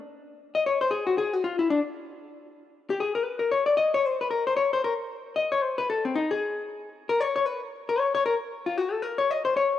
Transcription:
0, 0, Header, 1, 2, 480
1, 0, Start_track
1, 0, Tempo, 262238
1, 181, Time_signature, 4, 2, 24, 8
1, 17907, End_track
2, 0, Start_track
2, 0, Title_t, "Hollow-body jazz guitar"
2, 0, Program_c, 0, 26
2, 1006, Note_on_c, 0, 75, 89
2, 1163, Note_off_c, 0, 75, 0
2, 1215, Note_on_c, 0, 73, 72
2, 1462, Note_off_c, 0, 73, 0
2, 1485, Note_on_c, 0, 72, 85
2, 1643, Note_off_c, 0, 72, 0
2, 1660, Note_on_c, 0, 68, 75
2, 1925, Note_off_c, 0, 68, 0
2, 1951, Note_on_c, 0, 66, 77
2, 2116, Note_off_c, 0, 66, 0
2, 2159, Note_on_c, 0, 68, 86
2, 2439, Note_off_c, 0, 68, 0
2, 2439, Note_on_c, 0, 66, 75
2, 2600, Note_off_c, 0, 66, 0
2, 2636, Note_on_c, 0, 65, 73
2, 2893, Note_off_c, 0, 65, 0
2, 2909, Note_on_c, 0, 64, 76
2, 3075, Note_off_c, 0, 64, 0
2, 3118, Note_on_c, 0, 62, 78
2, 3277, Note_off_c, 0, 62, 0
2, 5313, Note_on_c, 0, 67, 89
2, 5477, Note_off_c, 0, 67, 0
2, 5498, Note_on_c, 0, 68, 74
2, 5760, Note_off_c, 0, 68, 0
2, 5767, Note_on_c, 0, 70, 72
2, 5935, Note_off_c, 0, 70, 0
2, 5935, Note_on_c, 0, 71, 80
2, 6203, Note_off_c, 0, 71, 0
2, 6211, Note_on_c, 0, 70, 74
2, 6405, Note_off_c, 0, 70, 0
2, 6435, Note_on_c, 0, 73, 80
2, 6695, Note_off_c, 0, 73, 0
2, 6702, Note_on_c, 0, 74, 83
2, 6891, Note_off_c, 0, 74, 0
2, 6902, Note_on_c, 0, 75, 93
2, 7186, Note_off_c, 0, 75, 0
2, 7216, Note_on_c, 0, 73, 96
2, 7425, Note_off_c, 0, 73, 0
2, 7425, Note_on_c, 0, 72, 78
2, 7687, Note_off_c, 0, 72, 0
2, 7705, Note_on_c, 0, 71, 71
2, 7871, Note_off_c, 0, 71, 0
2, 7879, Note_on_c, 0, 70, 75
2, 8154, Note_off_c, 0, 70, 0
2, 8179, Note_on_c, 0, 72, 75
2, 8348, Note_off_c, 0, 72, 0
2, 8355, Note_on_c, 0, 73, 88
2, 8632, Note_off_c, 0, 73, 0
2, 8660, Note_on_c, 0, 72, 87
2, 8830, Note_off_c, 0, 72, 0
2, 8864, Note_on_c, 0, 70, 80
2, 9027, Note_off_c, 0, 70, 0
2, 9808, Note_on_c, 0, 75, 82
2, 10079, Note_off_c, 0, 75, 0
2, 10098, Note_on_c, 0, 73, 80
2, 10299, Note_off_c, 0, 73, 0
2, 10299, Note_on_c, 0, 72, 90
2, 10564, Note_off_c, 0, 72, 0
2, 10579, Note_on_c, 0, 71, 91
2, 10750, Note_off_c, 0, 71, 0
2, 10792, Note_on_c, 0, 69, 82
2, 11051, Note_off_c, 0, 69, 0
2, 11071, Note_on_c, 0, 60, 64
2, 11236, Note_off_c, 0, 60, 0
2, 11263, Note_on_c, 0, 63, 84
2, 11526, Note_off_c, 0, 63, 0
2, 11545, Note_on_c, 0, 68, 84
2, 12605, Note_off_c, 0, 68, 0
2, 12982, Note_on_c, 0, 70, 102
2, 13188, Note_off_c, 0, 70, 0
2, 13188, Note_on_c, 0, 73, 93
2, 13444, Note_off_c, 0, 73, 0
2, 13466, Note_on_c, 0, 73, 88
2, 13649, Note_off_c, 0, 73, 0
2, 13649, Note_on_c, 0, 71, 86
2, 13919, Note_off_c, 0, 71, 0
2, 14442, Note_on_c, 0, 70, 90
2, 14632, Note_off_c, 0, 70, 0
2, 14632, Note_on_c, 0, 73, 91
2, 14890, Note_off_c, 0, 73, 0
2, 14912, Note_on_c, 0, 73, 101
2, 15076, Note_off_c, 0, 73, 0
2, 15115, Note_on_c, 0, 70, 95
2, 15274, Note_off_c, 0, 70, 0
2, 15855, Note_on_c, 0, 65, 75
2, 16062, Note_off_c, 0, 65, 0
2, 16062, Note_on_c, 0, 66, 77
2, 16329, Note_off_c, 0, 66, 0
2, 16329, Note_on_c, 0, 69, 85
2, 16515, Note_off_c, 0, 69, 0
2, 16515, Note_on_c, 0, 70, 82
2, 16791, Note_off_c, 0, 70, 0
2, 16806, Note_on_c, 0, 73, 86
2, 17033, Note_off_c, 0, 73, 0
2, 17033, Note_on_c, 0, 75, 100
2, 17286, Note_off_c, 0, 75, 0
2, 17293, Note_on_c, 0, 72, 85
2, 17466, Note_off_c, 0, 72, 0
2, 17509, Note_on_c, 0, 73, 87
2, 17907, Note_off_c, 0, 73, 0
2, 17907, End_track
0, 0, End_of_file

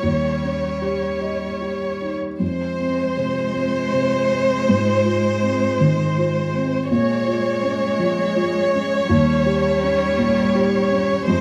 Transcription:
0, 0, Header, 1, 5, 480
1, 0, Start_track
1, 0, Tempo, 792602
1, 17, Time_signature, 3, 2, 24, 8
1, 1457, Tempo, 756620
1, 2897, Tempo, 738007
1, 5297, Tempo, 724638
1, 7310, End_track
2, 0, Start_track
2, 0, Title_t, "Violin section"
2, 0, Program_c, 0, 48
2, 0, Note_on_c, 0, 73, 48
2, 1306, Note_off_c, 0, 73, 0
2, 1456, Note_on_c, 0, 72, 55
2, 4312, Note_off_c, 0, 72, 0
2, 4338, Note_on_c, 0, 73, 64
2, 7190, Note_off_c, 0, 73, 0
2, 7209, Note_on_c, 0, 72, 80
2, 7310, Note_off_c, 0, 72, 0
2, 7310, End_track
3, 0, Start_track
3, 0, Title_t, "Analog synth pad"
3, 0, Program_c, 1, 89
3, 1454, Note_on_c, 1, 65, 57
3, 1455, Note_on_c, 1, 56, 56
3, 1460, Note_on_c, 1, 72, 54
3, 4311, Note_off_c, 1, 56, 0
3, 4311, Note_off_c, 1, 65, 0
3, 4314, Note_off_c, 1, 72, 0
3, 4321, Note_on_c, 1, 65, 62
3, 4322, Note_on_c, 1, 56, 67
3, 4327, Note_on_c, 1, 73, 62
3, 5743, Note_off_c, 1, 65, 0
3, 5744, Note_off_c, 1, 56, 0
3, 5758, Note_on_c, 1, 55, 65
3, 5764, Note_on_c, 1, 63, 62
3, 7206, Note_off_c, 1, 55, 0
3, 7209, Note_off_c, 1, 63, 0
3, 7210, Note_on_c, 1, 65, 70
3, 7211, Note_off_c, 1, 73, 0
3, 7214, Note_on_c, 1, 56, 68
3, 7310, Note_off_c, 1, 56, 0
3, 7310, Note_off_c, 1, 65, 0
3, 7310, End_track
4, 0, Start_track
4, 0, Title_t, "Felt piano"
4, 0, Program_c, 2, 0
4, 0, Control_c, 2, 64, 127
4, 18, Note_on_c, 2, 39, 36
4, 30, Control_c, 2, 64, 0
4, 131, Control_c, 2, 64, 127
4, 262, Note_on_c, 2, 61, 31
4, 494, Note_on_c, 2, 67, 36
4, 642, Note_off_c, 2, 61, 0
4, 733, Note_on_c, 2, 75, 36
4, 881, Note_off_c, 2, 67, 0
4, 977, Note_on_c, 2, 67, 36
4, 1121, Note_off_c, 2, 75, 0
4, 1219, Note_on_c, 2, 63, 30
4, 1363, Note_off_c, 2, 67, 0
4, 1433, Note_off_c, 2, 39, 0
4, 1451, Note_on_c, 2, 41, 45
4, 1457, Note_off_c, 2, 63, 0
4, 1468, Control_c, 2, 64, 0
4, 1570, Control_c, 2, 64, 127
4, 1697, Note_on_c, 2, 60, 44
4, 1941, Note_on_c, 2, 48, 39
4, 2084, Note_off_c, 2, 60, 0
4, 2175, Note_on_c, 2, 60, 43
4, 2325, Note_off_c, 2, 48, 0
4, 2421, Note_on_c, 2, 48, 51
4, 2560, Note_off_c, 2, 60, 0
4, 2668, Note_on_c, 2, 60, 42
4, 2802, Note_off_c, 2, 48, 0
4, 2868, Note_off_c, 2, 41, 0
4, 2901, Note_off_c, 2, 60, 0
4, 2903, Note_on_c, 2, 44, 55
4, 2908, Control_c, 2, 64, 0
4, 3006, Control_c, 2, 64, 127
4, 3142, Note_on_c, 2, 65, 45
4, 3381, Note_on_c, 2, 60, 46
4, 3525, Note_off_c, 2, 65, 0
4, 3630, Note_on_c, 2, 51, 44
4, 3765, Note_off_c, 2, 60, 0
4, 3873, Note_on_c, 2, 65, 51
4, 4009, Note_off_c, 2, 51, 0
4, 4108, Note_on_c, 2, 60, 52
4, 4249, Note_off_c, 2, 65, 0
4, 4315, Note_off_c, 2, 44, 0
4, 4343, Note_off_c, 2, 60, 0
4, 4347, Note_on_c, 2, 46, 59
4, 4350, Control_c, 2, 64, 0
4, 4459, Control_c, 2, 64, 127
4, 4583, Note_on_c, 2, 65, 50
4, 4816, Note_on_c, 2, 61, 53
4, 4964, Note_off_c, 2, 65, 0
4, 5052, Note_on_c, 2, 53, 53
4, 5200, Note_off_c, 2, 61, 0
4, 5292, Note_on_c, 2, 65, 64
4, 5440, Note_off_c, 2, 53, 0
4, 5546, Note_on_c, 2, 61, 56
4, 5680, Note_off_c, 2, 65, 0
4, 5757, Note_off_c, 2, 46, 0
4, 5780, Note_on_c, 2, 39, 65
4, 5782, Note_off_c, 2, 61, 0
4, 5790, Control_c, 2, 64, 0
4, 5899, Control_c, 2, 64, 127
4, 6022, Note_on_c, 2, 67, 54
4, 6263, Note_on_c, 2, 61, 56
4, 6403, Note_off_c, 2, 67, 0
4, 6495, Note_on_c, 2, 46, 59
4, 6644, Note_off_c, 2, 61, 0
4, 6744, Note_on_c, 2, 67, 68
4, 6879, Note_off_c, 2, 46, 0
4, 6981, Note_on_c, 2, 61, 62
4, 7124, Note_off_c, 2, 67, 0
4, 7191, Note_off_c, 2, 39, 0
4, 7219, Note_off_c, 2, 61, 0
4, 7224, Note_on_c, 2, 41, 76
4, 7228, Control_c, 2, 64, 0
4, 7310, Note_off_c, 2, 41, 0
4, 7310, End_track
5, 0, Start_track
5, 0, Title_t, "Cello"
5, 0, Program_c, 3, 42
5, 23, Note_on_c, 3, 55, 45
5, 1310, Note_off_c, 3, 55, 0
5, 1470, Note_on_c, 3, 56, 50
5, 4319, Note_off_c, 3, 56, 0
5, 4336, Note_on_c, 3, 56, 64
5, 5751, Note_off_c, 3, 56, 0
5, 5778, Note_on_c, 3, 55, 77
5, 7190, Note_off_c, 3, 55, 0
5, 7215, Note_on_c, 3, 56, 80
5, 7310, Note_off_c, 3, 56, 0
5, 7310, End_track
0, 0, End_of_file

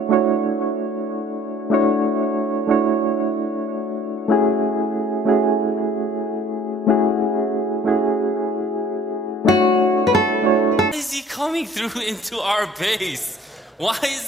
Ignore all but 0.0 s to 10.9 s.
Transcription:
0, 0, Header, 1, 3, 480
1, 0, Start_track
1, 0, Tempo, 645161
1, 1282, Time_signature, 4, 2, 24, 8
1, 8122, End_track
2, 0, Start_track
2, 0, Title_t, "Nylon-string guitar"
2, 0, Program_c, 0, 24
2, 7056, Note_on_c, 0, 66, 89
2, 7452, Note_off_c, 0, 66, 0
2, 7491, Note_on_c, 0, 71, 68
2, 7530, Note_off_c, 0, 71, 0
2, 7549, Note_on_c, 0, 69, 96
2, 8018, Note_off_c, 0, 69, 0
2, 8027, Note_on_c, 0, 69, 93
2, 8088, Note_off_c, 0, 69, 0
2, 8122, End_track
3, 0, Start_track
3, 0, Title_t, "Synth keys"
3, 0, Program_c, 1, 88
3, 0, Control_c, 1, 64, 127
3, 0, Note_on_c, 1, 57, 74
3, 0, Note_on_c, 1, 62, 68
3, 0, Note_on_c, 1, 64, 68
3, 0, Note_on_c, 1, 66, 69
3, 0, Note_on_c, 1, 73, 90
3, 66, Note_off_c, 1, 57, 0
3, 66, Note_on_c, 1, 57, 70
3, 75, Note_off_c, 1, 62, 0
3, 75, Note_on_c, 1, 62, 65
3, 79, Note_off_c, 1, 64, 0
3, 79, Note_on_c, 1, 64, 64
3, 87, Note_off_c, 1, 66, 0
3, 87, Note_on_c, 1, 66, 69
3, 95, Note_off_c, 1, 73, 0
3, 95, Note_on_c, 1, 73, 74
3, 1248, Note_off_c, 1, 57, 0
3, 1253, Note_off_c, 1, 62, 0
3, 1255, Note_off_c, 1, 64, 0
3, 1259, Note_off_c, 1, 66, 0
3, 1262, Note_off_c, 1, 73, 0
3, 1264, Note_on_c, 1, 57, 78
3, 1274, Note_on_c, 1, 62, 72
3, 1279, Note_on_c, 1, 64, 72
3, 1285, Note_on_c, 1, 66, 75
3, 1294, Note_on_c, 1, 73, 89
3, 1967, Note_off_c, 1, 57, 0
3, 1972, Note_off_c, 1, 62, 0
3, 1975, Note_off_c, 1, 64, 0
3, 1978, Note_off_c, 1, 66, 0
3, 1982, Note_off_c, 1, 73, 0
3, 1987, Note_on_c, 1, 57, 69
3, 1995, Note_on_c, 1, 62, 66
3, 2002, Note_on_c, 1, 64, 65
3, 2008, Note_on_c, 1, 66, 65
3, 2017, Note_on_c, 1, 73, 78
3, 3169, Note_off_c, 1, 57, 0
3, 3173, Note_off_c, 1, 62, 0
3, 3176, Note_off_c, 1, 64, 0
3, 3179, Note_off_c, 1, 66, 0
3, 3183, Note_off_c, 1, 73, 0
3, 3186, Note_on_c, 1, 57, 82
3, 3193, Note_on_c, 1, 61, 72
3, 3198, Note_on_c, 1, 64, 74
3, 3207, Note_on_c, 1, 66, 68
3, 3212, Control_c, 1, 64, 0
3, 3212, Note_on_c, 1, 68, 84
3, 3342, Control_c, 1, 64, 127
3, 3888, Note_off_c, 1, 57, 0
3, 3892, Note_off_c, 1, 61, 0
3, 3894, Note_off_c, 1, 64, 0
3, 3898, Note_off_c, 1, 66, 0
3, 3901, Note_off_c, 1, 68, 0
3, 3906, Note_on_c, 1, 57, 76
3, 3911, Note_on_c, 1, 61, 68
3, 3920, Note_on_c, 1, 64, 65
3, 3928, Note_on_c, 1, 66, 67
3, 3933, Note_on_c, 1, 68, 82
3, 5088, Note_off_c, 1, 57, 0
3, 5090, Note_off_c, 1, 61, 0
3, 5095, Note_off_c, 1, 64, 0
3, 5099, Note_off_c, 1, 66, 0
3, 5101, Note_off_c, 1, 68, 0
3, 5109, Note_on_c, 1, 57, 83
3, 5116, Note_on_c, 1, 61, 77
3, 5122, Note_on_c, 1, 64, 74
3, 5130, Note_on_c, 1, 66, 72
3, 5135, Note_on_c, 1, 68, 81
3, 5809, Note_off_c, 1, 57, 0
3, 5813, Note_off_c, 1, 61, 0
3, 5816, Note_off_c, 1, 64, 0
3, 5820, Note_off_c, 1, 66, 0
3, 5822, Note_off_c, 1, 68, 0
3, 5833, Note_on_c, 1, 57, 68
3, 5840, Note_on_c, 1, 61, 63
3, 5846, Note_on_c, 1, 64, 65
3, 5853, Note_on_c, 1, 66, 63
3, 5860, Note_on_c, 1, 68, 78
3, 7012, Note_off_c, 1, 57, 0
3, 7015, Note_off_c, 1, 61, 0
3, 7018, Note_off_c, 1, 64, 0
3, 7021, Note_off_c, 1, 66, 0
3, 7025, Note_off_c, 1, 68, 0
3, 7028, Note_on_c, 1, 57, 82
3, 7036, Note_on_c, 1, 62, 72
3, 7044, Note_on_c, 1, 64, 74
3, 7049, Note_on_c, 1, 66, 75
3, 7051, Control_c, 1, 64, 0
3, 7057, Note_on_c, 1, 73, 90
3, 7193, Control_c, 1, 64, 127
3, 7729, Note_off_c, 1, 57, 0
3, 7733, Note_off_c, 1, 62, 0
3, 7737, Note_off_c, 1, 64, 0
3, 7740, Note_off_c, 1, 66, 0
3, 7743, Note_off_c, 1, 73, 0
3, 7753, Note_on_c, 1, 57, 74
3, 7760, Note_on_c, 1, 62, 66
3, 7766, Note_on_c, 1, 64, 67
3, 7776, Note_on_c, 1, 66, 64
3, 7782, Note_on_c, 1, 73, 80
3, 8122, Note_off_c, 1, 57, 0
3, 8122, Note_off_c, 1, 62, 0
3, 8122, Note_off_c, 1, 64, 0
3, 8122, Note_off_c, 1, 66, 0
3, 8122, Note_off_c, 1, 73, 0
3, 8122, End_track
0, 0, End_of_file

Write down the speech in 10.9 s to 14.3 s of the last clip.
is he coming through into our base? Why is